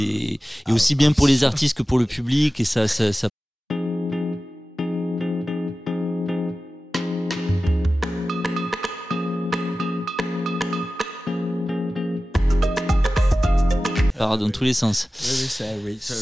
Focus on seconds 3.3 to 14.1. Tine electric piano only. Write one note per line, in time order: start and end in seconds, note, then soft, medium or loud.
3.70 4.09 F3 medium
3.70 4.09 C4 medium
3.70 4.09 D#4 medium
3.70 4.09 G#4 loud
4.12 4.32 F3 medium
4.12 4.32 C4 medium
4.12 4.32 D#4 medium
4.12 4.32 G#4 medium
4.78 5.17 F3 medium
4.78 5.17 C4 medium
4.78 5.17 D#4 medium
4.78 5.17 G#4 medium
5.20 5.40 F3 medium
5.20 5.40 C4 medium
5.20 5.40 D#4 medium
5.20 5.40 G#4 medium
5.47 5.67 F3 medium
5.47 5.67 C4 medium
5.47 5.67 D#4 medium
5.47 5.67 G#4 medium
5.86 6.25 F3 medium
5.86 6.25 C4 medium
5.86 6.25 D#4 medium
5.86 6.25 G#4 medium
6.28 6.48 F3 medium
6.28 6.48 C4 medium
6.28 6.48 D#4 medium
6.28 6.48 G#4 medium
6.94 7.33 F3 medium
6.94 7.33 C4 medium
6.94 7.33 D#4 medium
6.94 7.33 G#4 loud
7.36 7.56 F3 medium
7.36 7.56 C4 medium
7.36 7.56 D#4 medium
7.36 7.56 G#4 medium
7.63 7.83 F3 medium
7.63 7.83 C4 medium
7.63 7.83 D#4 medium
7.63 7.83 G#4 medium
8.02 8.41 F3 medium
8.02 8.41 A#3 medium
8.02 8.41 C#4 medium
8.02 8.41 G#4 medium
8.44 8.64 F3 medium
8.44 8.64 A#3 medium
8.44 8.64 C#4 medium
8.44 8.64 G#4 medium
9.11 9.49 F3 medium
9.11 9.49 A#3 medium
9.11 9.49 C#4 medium
9.11 9.49 G#4 loud
9.53 9.72 F3 medium
9.53 9.72 A#3 medium
9.53 9.72 C#4 medium
9.53 9.73 G#4 medium
9.79 9.99 F3 medium
9.79 9.99 A#3 medium
9.79 9.99 C#4 medium
9.79 10.00 G#4 medium
10.19 10.57 F3 medium
10.19 10.57 A#3 medium
10.19 10.57 C#4 medium
10.19 10.57 G#4 loud
10.61 10.80 F3 medium
10.61 10.80 A#3 medium
10.61 10.81 C#4 medium
10.61 10.81 G#4 medium
11.27 11.65 F3 medium
11.27 11.65 A#3 medium
11.27 11.65 C#4 medium
11.27 11.66 G#4 loud
11.69 11.88 F3 medium
11.69 11.89 A#3 medium
11.69 11.89 C#4 medium
11.69 11.89 G#4 medium
11.96 12.15 F3 medium
11.96 12.16 A#3 medium
11.96 12.16 C#4 medium
11.96 12.16 G#4 medium
12.35 12.73 F3 medium
12.35 12.73 C4 medium
12.35 12.74 D#4 medium
12.35 12.74 G#4 loud
12.77 12.97 F3 medium
12.77 12.97 C4 medium
12.77 12.97 D#4 medium
12.77 12.97 G#4 medium
13.43 13.82 F3 medium
13.43 13.82 C4 medium
13.43 13.82 D#4 medium
13.43 13.82 G#4 loud
13.85 14.05 F3 medium
13.85 14.05 C4 medium
13.85 14.05 D#4 medium
13.85 14.05 G#4 medium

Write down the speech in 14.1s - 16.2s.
part dans tous les sens. Oui, oui, ça, oui.